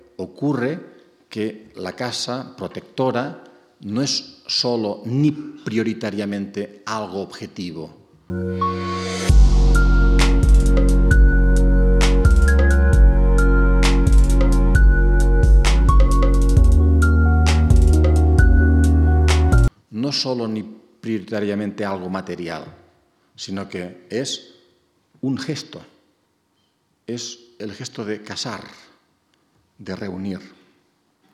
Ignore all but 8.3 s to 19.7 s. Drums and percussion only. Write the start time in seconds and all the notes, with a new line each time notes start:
9.29 kick, closed hi-hat
9.75 closed hi-hat
10.20 clap, closed hi-hat
10.43 kick, closed hi-hat
10.49 closed hi-hat
10.54 closed hi-hat
10.60 closed hi-hat
10.66 closed hi-hat
10.77 cross-stick
10.89 closed hi-hat
11.11 kick, closed hi-hat
11.56 closed hi-hat
12.02 clap, closed hi-hat
12.25 kick, closed hi-hat
12.31 closed hi-hat
12.36 closed hi-hat
12.42 closed hi-hat
12.48 closed hi-hat
12.59 cross-stick
12.71 closed hi-hat
12.93 kick, closed hi-hat
13.38 closed hi-hat
13.84 clap, closed hi-hat
14.07 kick, closed hi-hat
14.12 closed hi-hat
14.18 closed hi-hat
14.24 closed hi-hat
14.30 closed hi-hat
14.41 cross-stick
14.52 closed hi-hat
14.75 kick, closed hi-hat
15.20 closed hi-hat
15.43 kick, open hi-hat
15.66 clap, closed hi-hat
15.89 kick, closed hi-hat
16.00 cross-stick
16.11 closed hi-hat
16.22 cross-stick
16.34 closed hi-hat
16.42 closed hi-hat
16.49 closed hi-hat
16.57 kick, closed hi-hat
16.64 closed hi-hat
16.72 closed hi-hat
17.02 closed hi-hat
17.47 clap, closed hi-hat
17.70 kick, closed hi-hat
17.76 closed hi-hat
17.82 closed hi-hat
17.87 closed hi-hat
17.93 closed hi-hat
18.04 cross-stick
18.16 closed hi-hat
18.39 kick, closed hi-hat
18.84 closed hi-hat
19.29 clap, closed hi-hat
19.52 kick, closed hi-hat
19.58 closed hi-hat
19.64 closed hi-hat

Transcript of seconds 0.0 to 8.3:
ocurre que la casa protectora no es solo ni prioritariamente algo objetivo,